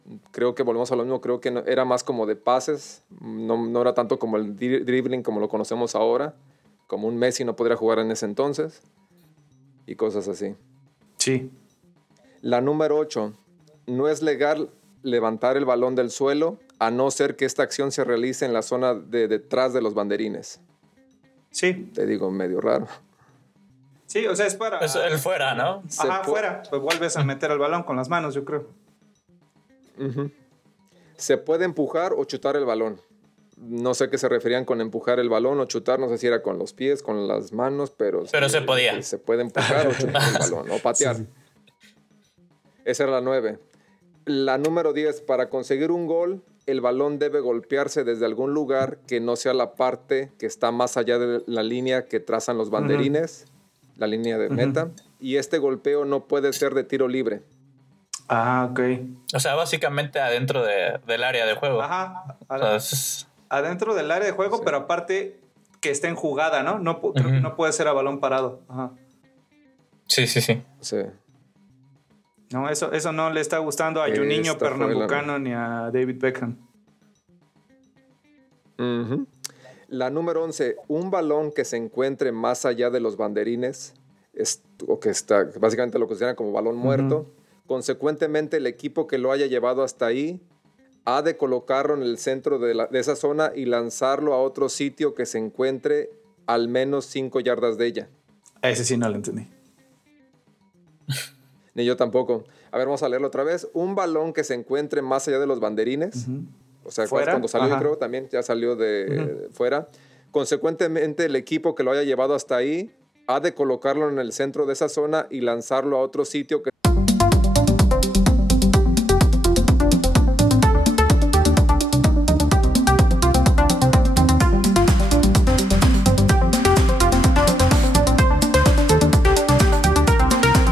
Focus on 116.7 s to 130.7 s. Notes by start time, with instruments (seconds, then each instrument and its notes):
116.85 synth pluck F4, kick, closed hi-hat
116.97 analog synth bass G1, synth pluck G3
117.08 synth pluck G3, closed hi-hat, high conga
117.20 analog synth bass G1, synth pluck F4, closed hi-hat
117.32 synth pluck G3, kick, closed hi-hat
117.44 synth pluck G3, closed hi-hat
117.55 analog synth bass A1, synth pluck D4, closed hi-hat
117.67 analog synth bass A1, synth pluck G3, closed hi-hat, high conga
117.79 synth pluck G3, kick, closed hi-hat
117.91 analog synth bass F1, synth pluck C4, closed hi-hat
118.03 synth pluck G3, closed hi-hat
118.15 analog synth bass F1, synth pluck G3, closed hi-hat
118.26 synth pluck C4, kick, closed hi-hat, high conga
118.38 synth pluck G3
118.50 analog synth bass G1, synth pluck C4, closed hi-hat, low conga
118.62 analog synth bass G1, synth pluck G3, closed hi-hat
118.73 synth pluck G4, kick, closed hi-hat
118.86 analog synth bass F2, synth pluck C4
118.97 synth pluck C4, closed hi-hat, high conga
119.09 analog synth bass F1, synth pluck G4, closed hi-hat
119.21 synth pluck C4, kick, closed hi-hat
119.33 synth pluck C4, closed hi-hat, low conga
119.44 analog synth bass F1, synth pluck F4, closed hi-hat
119.56 analog synth bass F1, synth pluck C4, closed hi-hat, high conga
119.68 synth pluck C4, kick, closed hi-hat
119.80 analog synth bass F1, synth pluck D4, closed hi-hat
119.92 synth pluck C4, closed hi-hat, low conga
120.04 analog synth bass F1, synth pluck C4, closed hi-hat
120.15 synth pluck D4, kick, closed hi-hat, high conga
120.27 synth pluck C4
120.39 analog synth bass A1, synth pluck D4, closed hi-hat, low conga
120.51 analog synth bass A1, synth pluck C4, closed hi-hat
120.62 synth pluck A4, kick, closed hi-hat
120.75 analog synth bass D2, synth pluck D4
120.86 synth pluck D4, closed hi-hat, high conga
120.98 analog synth bass D2, synth pluck A4, closed hi-hat
121.10 synth pluck D4, kick, closed hi-hat
121.22 synth pluck D4, closed hi-hat
121.33 analog synth bass D#2, synth pluck G4, closed hi-hat
121.45 analog synth bass D#2, synth pluck D4, closed hi-hat, high conga
121.57 synth pluck D4, kick, closed hi-hat
121.69 analog synth bass C2, synth pluck D4, closed hi-hat
121.81 synth pluck D4, closed hi-hat
121.93 analog synth bass C2, synth pluck D4, closed hi-hat
122.04 synth pluck D#4, kick, closed hi-hat, high conga
122.16 synth pluck D4
122.28 analog synth bass D2, synth pluck D#4, closed hi-hat, low conga
122.40 analog synth bass D2, synth pluck D4, closed hi-hat
122.51 synth pluck G4, kick, closed hi-hat
122.63 analog synth bass C2, synth pluck C4, closed hi-hat
122.75 synth pluck C4, closed hi-hat, high conga
122.87 analog synth bass C2, synth pluck G4, closed hi-hat
122.99 synth pluck C4, kick, closed hi-hat
123.11 synth pluck C4, closed hi-hat, low conga
123.22 analog synth bass C2, synth pluck F4, closed hi-hat
123.34 analog synth bass C2, synth pluck C4, closed hi-hat, high conga
123.46 synth pluck C4, kick, closed hi-hat
123.58 analog synth bass C2, synth pluck D4, closed hi-hat
123.69 synth pluck C4, closed hi-hat, low conga
123.82 analog synth bass C2, synth pluck C4, closed hi-hat
123.93 synth pluck C4, kick, closed hi-hat, high conga
124.05 synth pluck C4, closed hi-hat
124.16 analog synth bass D#2, synth pluck C4, closed hi-hat, low conga
124.29 analog synth bass D#2, synth pluck C4, closed hi-hat
124.40 synth pluck F4, kick, closed hi-hat, shaker
124.52 analog synth bass G1, synth pluck G3
124.64 synth pluck G3, closed hi-hat, high conga, shaker
124.76 analog synth bass G1, synth pluck F4, snare, closed hi-hat
124.88 synth pluck G3, kick, snare, closed hi-hat, shaker
125.00 synth pluck G3, snare, closed hi-hat
125.11 analog synth bass A1, synth pluck D4, closed hi-hat, shaker
125.23 analog synth bass A1, synth pluck G3, closed hi-hat, high conga
125.35 synth pluck G3, kick, closed hi-hat, shaker
125.47 analog synth bass F1, synth pluck C4, snare, closed hi-hat
125.58 synth pluck G3, closed hi-hat, shaker
125.70 analog synth bass F1, synth pluck G3, snare, closed hi-hat
125.81 synth pluck C4, kick, snare, closed hi-hat, high conga, shaker
125.94 synth pluck G3, closed hi-hat
126.06 analog synth bass G1, synth pluck C4, closed hi-hat, low conga, shaker
126.18 analog synth bass G1, synth pluck G3, closed hi-hat
126.29 synth pluck G4, kick, closed hi-hat, shaker
126.41 analog synth bass F2, synth pluck C4
126.52 synth pluck C4, snare, closed hi-hat, high conga, shaker
126.65 analog synth bass F1, synth pluck G4, snare, closed hi-hat
126.76 synth pluck C4, kick, snare, closed hi-hat, shaker
126.88 synth pluck C4, closed hi-hat, low conga
127.00 analog synth bass F1, synth pluck F4, closed hi-hat, shaker
127.12 analog synth bass F1, synth pluck C4, snare, closed hi-hat, high conga
127.24 synth pluck C4, kick, closed hi-hat, shaker
127.36 analog synth bass F1, synth pluck D4, snare, closed hi-hat
127.47 synth pluck C4, closed hi-hat, low conga, shaker
127.59 analog synth bass F1, synth pluck C4, snare, closed hi-hat
127.71 synth pluck D4, kick, snare, closed hi-hat, open hi-hat, high conga
127.83 synth pluck C4, closed hi-hat
127.94 analog synth bass A1, synth pluck D4, closed hi-hat, low conga, shaker
128.07 analog synth bass A1, synth pluck C4, closed hi-hat
128.18 synth pluck C5, kick, closed hi-hat, shaker
128.30 analog synth bass D2, synth pluck D4
128.42 synth pluck D4, closed hi-hat, high conga, shaker
128.54 analog synth bass D2, synth pluck C5, snare, closed hi-hat
128.66 synth pluck D4, kick, snare, closed hi-hat, shaker
128.78 synth pluck D4, snare, closed hi-hat
128.89 analog synth bass D#2, synth pluck A4, closed hi-hat, shaker
129.01 analog synth bass D#2, synth pluck D4, closed hi-hat, high conga
129.13 synth pluck D4, kick, closed hi-hat, shaker
129.24 analog synth bass C2, synth pluck G4, snare, closed hi-hat
129.37 synth pluck D4, closed hi-hat, shaker
129.49 analog synth bass C2, synth pluck D4, snare, closed hi-hat
129.59 synth pluck G4, kick, snare, closed hi-hat, high conga, shaker
129.72 synth pluck D4, closed hi-hat
129.84 analog synth bass D2, synth pluck G4, closed hi-hat, low conga, shaker
129.96 analog synth bass D2, synth pluck D4, closed hi-hat
130.07 synth pluck A#4, kick, closed hi-hat, shaker
130.19 analog synth bass C2, synth pluck C4, closed hi-hat
130.30 synth pluck C4, snare, closed hi-hat, high conga, shaker
130.43 analog synth bass C2, synth pluck A#4, snare, closed hi-hat
130.54 synth pluck C4, kick, snare, closed hi-hat, shaker
130.67 synth pluck C4, closed hi-hat, low conga